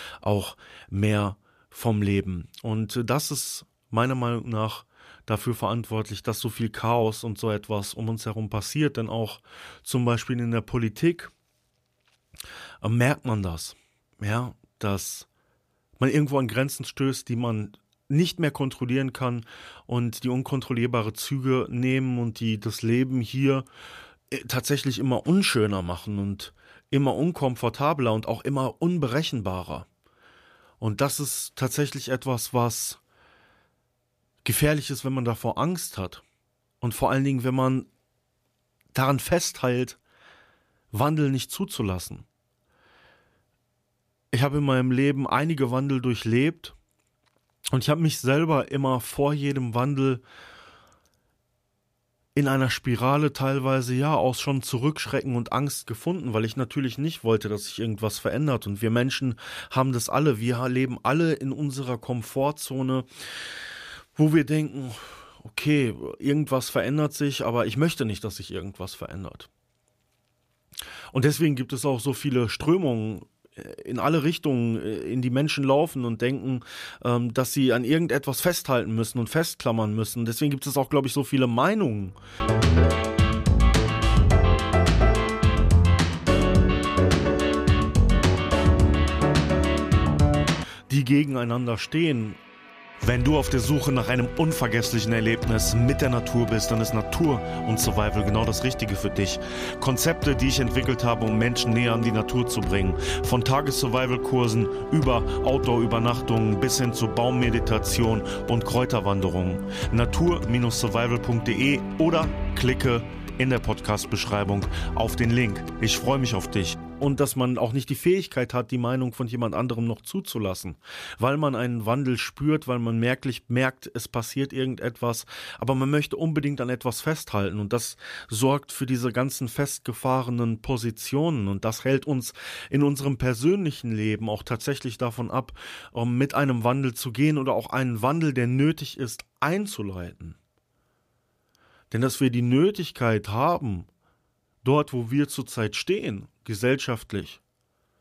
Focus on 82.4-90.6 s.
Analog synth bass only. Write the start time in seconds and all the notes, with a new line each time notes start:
82.49 A2
82.63 E2
83.47 A1
83.75 A2
84.03 A1
84.17 F#1
84.31 F1
84.73 F2
84.87 A1
85.57 F1
85.71 F2
86.27 F#1
86.97 F#2
87.11 C#2
87.96 F#1
88.23 F#2
88.52 D2
88.66 D#2
88.79 D2
89.21 D3
89.35 D2
90.06 D2
90.20 D3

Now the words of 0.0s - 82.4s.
auch mehr vom Leben. Und das ist meiner Meinung nach dafür verantwortlich, dass so viel Chaos und so etwas um uns herum passiert, denn auch zum Beispiel in der Politik äh, merkt man das, ja, dass man irgendwo an Grenzen stößt, die man nicht mehr kontrollieren kann und die unkontrollierbare Züge nehmen und die das Leben hier äh, tatsächlich immer unschöner machen und immer unkomfortabler und auch immer unberechenbarer. Und das ist tatsächlich etwas, was gefährlich ist, wenn man davor Angst hat. Und vor allen Dingen, wenn man daran festhält, Wandel nicht zuzulassen. Ich habe in meinem Leben einige Wandel durchlebt und ich habe mich selber immer vor jedem Wandel in einer Spirale teilweise ja aus schon Zurückschrecken und Angst gefunden, weil ich natürlich nicht wollte, dass sich irgendwas verändert. Und wir Menschen haben das alle. Wir leben alle in unserer Komfortzone, wo wir denken, okay, irgendwas verändert sich, aber ich möchte nicht, dass sich irgendwas verändert. Und deswegen gibt es auch so viele Strömungen in alle Richtungen äh, in die Menschen laufen und denken, ähm, dass sie an irgendetwas festhalten müssen und festklammern müssen. Deswegen gibt es auch, glaube ich, so viele Meinungen,